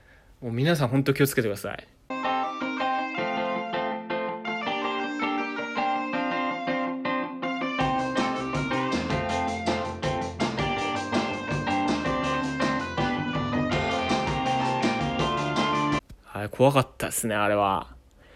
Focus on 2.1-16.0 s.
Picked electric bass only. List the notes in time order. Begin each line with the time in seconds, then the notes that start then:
7.80 C2
7.99 C2
8.18 C2
8.37 C2
8.54 C2
8.73 C3
8.92 E2
9.10 F1
9.28 F1
9.47 F1
9.65 F1
9.84 F1
10.02 F1
10.20 F1
10.39 C2
10.58 G1
10.76 G1
10.94 G1
11.12 G1
11.30 G1
11.51 G1
11.69 G2
11.86 D#2
12.05 D2
12.22 D2
12.42 D2
12.61 D2
12.79 F1
12.98 G1
13.17 G1
13.35 D2
13.52 G1
13.71 F1
13.89 F1
14.08 D2
14.27 C2
14.46 C2
14.82 A#1
15.01 D#2
15.19 D2
15.36 D2
15.55 D2
15.74 D3
15.92 D2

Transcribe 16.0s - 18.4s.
はい、怖かったですね、あれは。